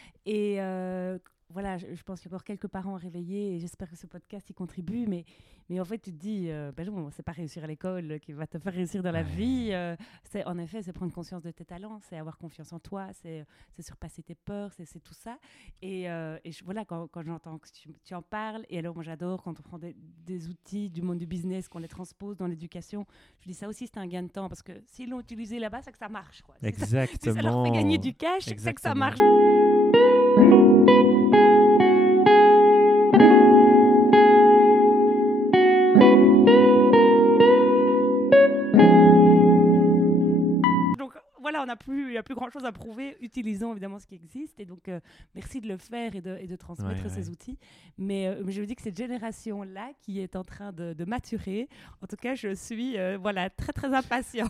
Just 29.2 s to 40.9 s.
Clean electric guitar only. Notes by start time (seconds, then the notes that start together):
Already playing: G#4
29.94 B4
30.54 A#4
30.88 B4
31.33 G#4
31.80 F#4
32.26 G#4
33.14 G4
33.20 G#4
34.13 G#4
35.53 F#4
36.01 B4
36.47 B4
36.93 A#4
37.40 B4
38.32 C#5
38.79 G#4